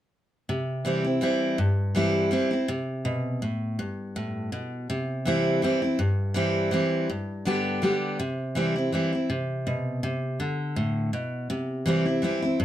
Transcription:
0.49 1.19 C3 medium
0.85 1.04 E3 medium
0.85 1.05 G3 medium
0.85 1.05 C4 medium
0.85 1.03 E4 loud
1.04 1.21 C4 soft
1.04 1.21 E4 medium
1.21 1.57 E3 medium
1.21 1.57 G3 medium
1.21 1.57 C4 medium
1.21 1.58 E4 medium
1.58 2.29 G2 loud
1.95 2.30 E3 medium
1.95 2.31 G3 medium
1.95 2.31 C4 medium
1.95 2.31 E4 loud
2.31 2.51 E3 medium
2.31 2.51 G3 medium
2.31 2.52 C4 medium
2.31 2.50 E4 medium
2.51 2.69 C4 soft
2.51 2.68 E4 medium
2.68 3.39 C3 medium
3.05 3.40 B2 medium
3.42 3.77 A2 medium
3.79 4.49 G2 medium
4.16 4.51 A2 medium
4.52 4.87 B2 medium
4.90 5.59 C3 medium
5.25 5.61 E3 medium
5.25 5.61 G3 medium
5.25 5.61 C4 loud
5.25 5.62 E4 loud
5.62 5.81 E3 medium
5.62 5.82 G3 medium
5.62 5.82 C4 medium
5.62 5.81 E4 medium
5.82 5.99 C4 medium
5.82 5.98 E4 medium
5.99 6.69 G2 loud
6.34 6.70 E3 medium
6.34 6.71 G3 medium
6.34 6.71 C4 medium
6.34 6.71 E4 loud
6.71 7.07 E3 medium
6.71 7.07 G3 medium
6.71 7.08 C4 medium
6.71 7.08 E4 medium
7.10 7.79 G2 medium
7.45 7.81 D3 medium
7.45 7.81 G3 medium
7.45 7.81 B3 loud
7.45 7.82 G4 loud
7.82 8.17 D3 medium
7.82 8.18 G3 medium
7.82 8.18 B3 medium
7.82 8.18 G4 medium
8.19 8.89 C3 medium
8.55 8.75 E3 medium
8.55 8.75 G3 medium
8.55 8.76 C4 loud
8.55 8.75 E4 medium
8.76 8.93 C4 soft
8.76 8.92 E4 medium
8.92 9.12 E3 medium
8.92 9.12 G3 medium
8.92 9.12 C4 medium
8.92 9.11 E4 medium
9.13 9.30 C4 soft
9.13 9.29 E4 medium
9.30 9.99 C3 medium
9.67 10.01 B2 medium
10.03 10.38 C3 medium
10.40 11.10 D3 medium
10.76 11.11 A2 medium
11.13 11.48 B2 medium
11.50 12.20 C3 medium
11.86 12.05 E3 loud
11.86 12.06 G3 loud
11.86 12.06 C4 loud
11.86 12.04 E4 loud
12.06 12.23 C4 soft
12.06 12.22 E4 medium
12.22 12.42 E3 medium
12.22 12.42 G3 medium
12.22 12.43 C4 medium
12.22 12.41 E4 medium
12.42 12.60 C4 medium
12.42 12.59 E4 medium
12.60 12.65 G2 loud

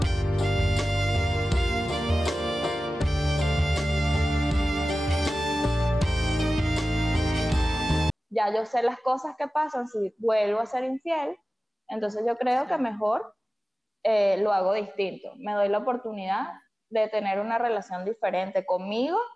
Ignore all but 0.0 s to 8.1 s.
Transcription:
0.01 0.54 G1 loud
0.01 3.02 G2 medium
0.01 1.11 G2 medium
0.01 5.98 D3 medium
0.01 1.11 D3 medium
0.01 2.99 G3 medium
0.01 2.97 A#3 medium
0.01 2.99 A#3 medium
0.01 2.99 F4 medium
0.01 0.38 F4 loud
0.01 1.14 G4 medium
0.01 0.38 G4 medium
0.01 0.38 A#4 medium
0.01 0.39 D5 loud
0.01 0.21 G5 loud
0.01 kick loud
0.01 floor tom loud
0.01 tambourine soft
0.38 1.89 D4 medium
0.38 0.75 F4 medium
0.38 0.75 G4 medium
0.38 0.76 A#4 medium
0.38 0.76 F5 medium
0.38 tambourine soft
0.43 1.50 F5 loud
0.58 1.89 G1 medium
0.58 floor tom medium
0.76 2.63 A#3 medium
0.76 1.12 F4 medium
0.76 1.13 G4 medium
0.76 1.13 A#4 medium
0.76 1.13 D5 medium
0.76 snare loud
0.76 tambourine loud
1.14 1.50 F4 medium
1.14 2.26 G4 medium
1.14 1.50 G4 medium
1.14 1.50 A#4 medium
1.14 1.51 D5 medium
1.14 floor tom medium
1.52 3.09 F3 medium
1.52 1.87 F4 medium
1.52 1.88 G4 medium
1.52 1.88 A#4 medium
1.52 1.88 F5 medium
1.52 1.88 F5 loud
1.52 kick medium
1.52 floor tom medium
1.52 tambourine medium
1.88 2.98 D2 loud
1.88 3.38 D4 medium
1.88 2.24 F4 medium
1.88 2.24 G4 medium
1.88 2.25 A#4 medium
1.88 2.11 D5 medium
1.88 2.25 F5 medium
1.88 tambourine soft
2.09 2.30 D#5 medium
2.09 floor tom medium
2.25 2.62 F4 medium
2.25 2.62 G4 medium
2.25 3.01 G4 medium
2.25 2.62 A#4 medium
2.25 2.63 C5 loud
2.25 2.84 D5 loud
2.25 snare loud
2.25 tambourine medium
2.63 3.09 A#3 medium
2.63 2.99 F4 loud
2.63 2.99 G4 medium
2.63 3.00 A#4 medium
2.63 3.00 F5 loud
2.63 tambourine medium
3.00 3.54 D2 loud
3.00 4.10 A2 medium
3.00 6.01 D3 medium
3.00 5.99 G3 medium
3.00 8.10 A3 medium
3.00 3.36 D4 loud
3.00 6.02 D4 loud
3.00 3.37 G4 medium
3.00 5.99 G4 medium
3.00 4.13 A4 medium
3.00 3.37 A4 loud
3.00 3.38 D5 loud
3.00 3.43 G5 loud
3.00 kick loud
3.00 floor tom loud
3.00 tambourine soft
3.38 3.74 D4 medium
3.38 3.75 G4 medium
3.38 4.88 G4 medium
3.38 3.75 A4 medium
3.38 3.75 C5 medium
3.38 4.52 F5 loud
3.38 tambourine soft
3.57 3.75 D2 medium
3.57 floor tom medium
3.76 5.60 D2 loud
3.76 4.12 D4 medium
3.76 5.63 D4 medium
3.76 4.12 G4 medium
3.76 4.12 A4 medium
3.76 4.13 F5 medium
3.76 snare loud
3.76 tambourine medium
4.14 4.49 D4 medium
4.14 4.49 G4 medium
4.14 5.26 A4 medium
4.14 4.50 A4 medium
4.14 4.50 D5 medium
4.14 floor tom medium
4.14 tambourine soft
4.50 6.01 G3 medium
4.50 4.87 D4 medium
4.50 4.87 G4 medium
4.50 4.87 A4 medium
4.50 4.88 D5 medium
4.50 4.91 F5 loud
4.50 kick medium
4.50 floor tom medium
4.50 tambourine medium
4.88 5.25 D4 medium
4.88 6.02 G4 medium
4.88 5.25 G4 medium
4.88 5.25 A4 medium
4.88 5.25 D5 medium
4.88 5.08 G5 loud
4.88 tambourine soft
5.07 5.30 G5 loud
5.07 floor tom medium
5.25 5.62 D4 loud
5.25 5.62 G4 medium
5.25 6.01 A4 medium
5.25 5.63 A4 medium
5.25 5.63 D5 loud
5.25 5.84 A5 loud
5.25 snare loud
5.25 tambourine medium
5.63 5.99 A#1 medium
5.63 6.00 D4 loud
5.63 6.09 D4 medium
5.63 6.00 G4 loud
5.63 6.00 A4 medium
5.63 6.00 D5 loud
5.63 tambourine medium
6.01 6.54 A1 loud
6.01 7.11 A2 medium
6.01 8.10 D#3 medium
6.01 8.10 A3 medium
6.01 7.10 A3 medium
6.01 8.10 C4 medium
6.01 8.10 D#4 loud
6.01 6.36 D#4 loud
6.01 6.36 G4 loud
6.01 7.12 G4 medium
6.01 8.10 G4 medium
6.01 6.37 A4 medium
6.01 6.38 C5 loud
6.01 6.41 G5 loud
6.01 kick loud
6.01 floor tom loud
6.38 6.74 D#4 medium
6.38 7.88 D#4 medium
6.38 6.74 G4 medium
6.38 6.75 A4 medium
6.38 6.75 C5 medium
6.38 6.59 D#5 loud
6.38 tambourine soft
6.58 7.85 A1 loud
6.58 7.17 F5 loud
6.58 floor tom medium
6.76 7.50 C4 medium
6.76 7.12 D#4 medium
6.76 7.12 G4 medium
6.76 7.12 A4 medium
6.76 7.13 C5 medium
6.76 snare loud
6.76 tambourine loud
7.13 7.50 D#4 medium
7.13 8.10 G4 medium
7.13 7.50 G4 medium
7.13 7.50 A4 medium
7.13 7.50 C5 medium
7.13 7.33 G5 loud
7.13 floor tom medium
7.13 tambourine soft
7.34 7.51 G5 loud
7.51 8.10 C4 medium
7.51 7.87 D#4 medium
7.51 7.88 G4 medium
7.51 7.88 A4 medium
7.51 7.88 C5 medium
7.51 8.10 A5 loud
7.51 kick medium
7.51 floor tom medium
7.51 tambourine medium
7.89 8.10 D#2 loud
7.89 8.10 D#4 medium
7.89 8.10 G4 medium
7.89 8.10 A4 medium
7.89 8.10 C5 medium
7.89 tambourine soft

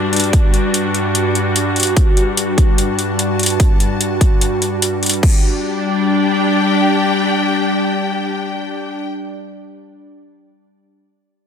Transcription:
0.00 5.19 G2 medium
0.00 5.19 G3 medium
0.00 5.23 G3 medium
0.00 5.22 D4 medium
0.00 5.21 F#4 medium
0.13 closed hi-hat soft
0.16 closed hi-hat medium
0.20 closed hi-hat medium
0.24 closed hi-hat soft
0.33 kick loud
0.33 closed hi-hat medium
0.54 closed hi-hat soft
0.74 closed hi-hat medium
0.94 closed hi-hat soft
1.15 closed hi-hat medium
1.35 closed hi-hat soft
1.56 closed hi-hat medium
1.76 closed hi-hat soft
1.80 closed hi-hat medium
1.83 closed hi-hat medium
1.87 closed hi-hat soft
1.97 kick loud
1.97 closed hi-hat medium
2.17 closed hi-hat soft
2.37 closed hi-hat medium
2.58 kick medium
2.58 closed hi-hat soft
2.63 5.25 A5 medium
2.78 closed hi-hat medium
2.99 closed hi-hat soft
3.19 closed hi-hat medium
3.39 closed hi-hat soft
3.43 closed hi-hat medium
3.46 closed hi-hat medium
3.50 closed hi-hat soft
3.60 kick loud
3.60 closed hi-hat medium
3.80 closed hi-hat medium
4.01 closed hi-hat medium
4.21 kick medium
4.21 closed hi-hat soft
4.41 closed hi-hat medium
4.62 closed hi-hat medium
4.82 closed hi-hat medium
5.03 closed hi-hat soft
5.06 closed hi-hat medium
5.09 closed hi-hat medium
5.14 closed hi-hat soft
5.23 8.96 G3 medium
5.23 8.96 D4 medium
5.23 8.96 D5 medium
5.23 kick loud
5.23 crash medium
5.29 9.02 G4 medium
5.36 9.09 G5 medium

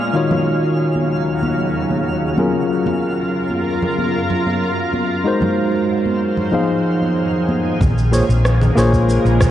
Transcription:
0.00 0.13 A#2 medium
0.00 0.12 G#3 medium
0.00 0.10 A#3 medium
0.00 0.13 C#4 medium
0.00 0.11 F4 medium
0.00 0.11 G#4 medium
0.00 0.12 C5 medium
0.00 0.12 C#5 medium
0.00 7.83 F5 medium
0.00 7.82 F6 medium
0.13 2.36 D#2 medium
0.13 2.36 C#3 medium
0.13 2.34 D#3 medium
0.13 2.36 F#3 medium
0.13 2.34 D#4 medium
0.13 2.35 F4 medium
0.13 2.35 F#4 medium
0.13 2.35 C#5 medium
0.31 high conga medium
0.31 low conga medium
0.96 high conga medium
1.43 high conga medium
1.91 high conga medium
2.36 5.23 F#2 medium
2.36 5.21 F#3 medium
2.36 5.21 C#4 medium
2.36 5.22 F4 medium
2.36 5.23 F4 medium
2.36 5.22 G#4 medium
2.36 5.23 A#4 medium
2.36 high conga medium
2.86 high conga medium
2.86 low conga medium
3.50 high conga medium
3.82 low conga medium
3.98 high conga medium
4.30 low conga medium
4.47 high conga medium
4.93 high conga medium
5.24 6.49 G#3 medium
5.24 6.49 D#4 medium
5.24 6.50 F#4 medium
5.24 6.50 A#4 medium
5.24 6.50 C5 medium
5.41 high conga medium
5.41 low conga medium
6.06 high conga medium
6.37 low conga medium
6.51 7.76 F3 medium
6.51 7.77 D#4 medium
6.51 7.77 G#4 medium
6.51 7.77 C5 medium
6.51 7.78 F5 medium
6.51 high conga medium
7.02 high conga soft
7.49 high conga medium
7.81 8.21 A#1 medium
7.81 9.50 C#3 medium
7.81 9.50 G#3 medium
7.81 9.50 A#3 medium
7.81 kick loud
7.81 low conga medium
7.81 shaker soft
7.98 shaker soft
8.12 8.23 A#3 medium
8.12 8.24 F4 medium
8.12 8.24 G#4 medium
8.12 8.24 C5 medium
8.12 8.24 C#5 medium
8.12 shaker medium
8.29 8.68 A#1 loud
8.29 shaker soft
8.45 cross-stick medium
8.45 shaker soft
8.61 low conga medium
8.61 shaker soft
8.75 9.16 A#1 medium
8.75 9.50 A#3 medium
8.75 9.50 F4 medium
8.75 9.50 G#4 medium
8.75 9.50 C5 medium
8.75 9.50 C#5 loud
8.75 shaker medium
8.93 kick medium
8.93 shaker soft
9.09 shaker soft
9.25 9.50 A#1 medium
9.25 shaker soft
9.40 kick loud
9.40 cross-stick medium
9.40 low conga medium
9.40 shaker medium

